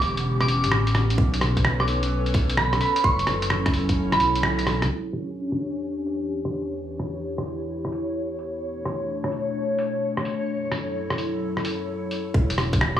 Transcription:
0.00 0.65 E1 loud
0.00 1.14 D3 medium
0.00 1.14 E3 medium
0.00 3.00 B3 medium
0.00 4.91 C#4 medium
0.00 1.14 G4 medium
0.00 0.18 D6 medium
0.00 open hi-hat medium
0.17 closed hi-hat medium
0.41 0.72 D6 medium
0.41 cross-stick soft
0.41 closed hi-hat soft
0.48 open hi-hat medium
0.63 1.17 A1 medium
0.63 closed hi-hat medium
0.72 cross-stick loud
0.87 closed hi-hat soft
0.95 cross-stick medium
0.95 open hi-hat medium
1.10 closed hi-hat medium
1.18 2.80 B1 loud
1.18 4.86 A4 medium
1.18 3.02 B4 medium
1.18 3.02 C#5 medium
1.18 kick loud
1.34 closed hi-hat soft
1.41 cross-stick medium
1.41 open hi-hat medium
1.57 kick medium
1.57 closed hi-hat medium
1.65 cross-stick loud
1.80 2.04 D6 medium
1.80 cross-stick medium
1.88 open hi-hat medium
2.03 closed hi-hat medium
2.26 closed hi-hat soft
2.34 kick loud
2.34 open hi-hat medium
2.50 closed hi-hat medium
2.57 2.70 B5 medium
2.57 cross-stick loud
2.73 cross-stick medium
2.73 closed hi-hat soft
2.81 3.03 B5 medium
2.81 open hi-hat medium
2.96 closed hi-hat medium
3.03 4.19 F#1 loud
3.03 4.88 F#3 medium
3.03 4.88 C#4 medium
3.03 4.88 E4 medium
3.03 3.29 C#6 medium
3.03 kick loud
3.19 closed hi-hat soft
3.27 cross-stick medium
3.27 open hi-hat medium
3.42 closed hi-hat medium
3.50 cross-stick loud
3.66 kick loud
3.66 cross-stick medium
3.66 closed hi-hat soft
3.74 open hi-hat medium
3.89 kick medium
3.89 closed hi-hat medium
4.12 4.44 B5 loud
4.12 cross-stick soft
4.12 closed hi-hat soft
4.20 4.83 B1 medium
4.20 open hi-hat medium
4.36 closed hi-hat medium
4.43 cross-stick loud
4.59 closed hi-hat soft
4.67 cross-stick medium
4.67 open hi-hat medium
4.82 4.89 C#2 medium
4.82 cross-stick medium
4.82 closed hi-hat medium
4.90 8.59 E2 medium
4.90 8.59 E3 medium
4.90 6.74 D4 medium
4.90 8.59 G4 medium
4.90 12.36 C#5 medium
5.13 cross-stick soft
5.13 open hi-hat medium
5.52 cross-stick soft
5.60 open hi-hat medium
6.06 open hi-hat medium
6.45 cross-stick soft
6.53 open hi-hat medium
6.77 8.61 E4 medium
7.00 cross-stick soft
7.00 open hi-hat medium
7.38 cross-stick soft
7.46 open hi-hat medium
7.85 cross-stick soft
7.92 open hi-hat medium
8.39 open hi-hat medium
8.62 10.47 B2 medium
8.62 10.46 A3 medium
8.62 10.47 D4 medium
8.62 10.47 C#5 medium
8.85 cross-stick soft
8.85 open hi-hat medium
9.24 cross-stick soft
9.32 open hi-hat medium
9.79 open hi-hat medium
10.17 cross-stick soft
10.25 open hi-hat medium
10.48 12.32 F#2 medium
10.48 12.32 F#3 medium
10.48 12.32 E4 medium
10.48 12.32 A4 medium
10.72 cross-stick soft
10.72 open hi-hat medium
11.10 cross-stick soft
11.18 open hi-hat medium
11.57 cross-stick soft
11.65 open hi-hat medium
12.11 open hi-hat medium
12.34 13.00 E1 loud
12.34 13.00 E3 medium
12.34 13.00 B3 medium
12.34 13.00 D4 medium
12.34 13.00 G4 medium
12.34 kick loud
12.50 closed hi-hat soft
12.58 cross-stick medium
12.58 open hi-hat medium
12.73 kick loud
12.73 closed hi-hat medium
12.81 cross-stick loud
12.97 13.00 D6 medium
12.97 cross-stick medium

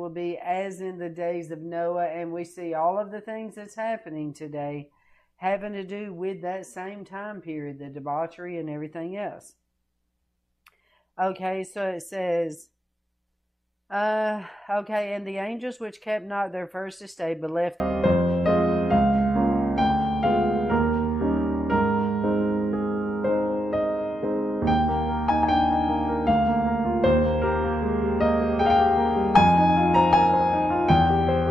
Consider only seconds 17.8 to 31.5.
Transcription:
17.80 18.08 D#2 medium
17.80 18.08 G3 soft
17.80 18.08 C4 soft
17.80 18.08 G4 soft
17.80 18.08 D#5 medium
17.80 18.08 F5 medium
18.04 18.47 F2 medium
18.04 18.48 C5 medium
18.46 18.87 G#3 soft
18.46 18.88 C4 soft
18.46 18.88 F4 medium
18.46 18.91 D#5 medium
18.90 19.34 C#2 medium
18.90 19.78 F5 medium
19.35 19.75 A#3 soft
19.35 19.75 C#4 soft
19.35 19.76 F4 soft
19.78 20.23 D2 medium
19.78 20.23 G5 medium
20.23 20.67 G#3 soft
20.23 20.67 B3 soft
20.23 20.67 F4 soft
20.23 20.70 F5 medium
20.70 21.19 D#2 soft
20.70 21.68 A#4 medium
21.21 21.67 G3 soft
21.21 21.68 C#4 soft
21.21 21.68 D#4 soft
21.70 22.21 G#2 soft
21.70 22.74 A#4 medium
22.23 23.21 G#3 soft
22.23 23.22 C4 soft
22.23 23.22 D#4 soft
22.73 23.74 G#4 soft
23.24 24.19 G#3 soft
23.24 24.20 C4 soft
23.24 24.20 D#4 soft
23.24 23.74 C5 medium
23.73 24.67 D#5 medium
24.22 24.64 G#3 soft
24.22 24.64 C4 soft
24.22 24.64 D#4 soft
24.62 26.21 D#2 medium
24.67 25.29 G5 medium
24.88 25.21 A#3 soft
25.09 25.41 A#4 soft
25.28 25.61 D#4 soft
25.28 25.42 G#5 medium
25.43 25.49 G#5 soft
25.48 25.70 D4 soft
25.48 26.28 G5 medium
25.70 26.01 D#4 soft
25.89 26.20 A#3 soft
26.09 26.28 A#4 soft
26.27 27.02 D2 soft
26.27 27.04 F5 medium
26.47 26.78 A#3 soft
26.66 26.97 A#4 soft
26.85 27.04 F4 soft
27.04 29.32 D#2 medium
27.04 27.43 C5 medium
27.25 27.55 A#3 soft
27.42 27.74 G4 soft
27.42 28.19 A#4 medium
27.64 27.94 A#3 soft
27.82 28.01 G#3 soft
28.03 28.33 G4 soft
28.20 28.51 A#3 soft
28.20 28.58 D#5 medium
28.41 28.70 G4 soft
28.59 28.78 G#4 soft
28.59 28.65 G5 medium
28.66 28.71 F5 medium
28.66 29.35 G5 medium
28.79 29.09 G4 soft
28.97 29.28 A#3 soft
29.16 29.36 G3 soft
29.35 30.85 F2 medium
29.35 29.94 G#5 loud
29.57 29.87 D#4 soft
29.76 30.06 F4 soft
29.94 30.25 C5 soft
29.94 30.13 A#5 medium
30.13 30.33 A#4 soft
30.13 30.88 G#5 medium
30.33 30.63 C5 soft
30.53 30.82 D#4 soft
30.70 30.89 F4 soft
30.88 31.50 E2 medium
30.88 31.50 G5 medium
31.10 31.39 G4 soft
31.28 31.50 C5 medium
31.47 31.50 G4 medium

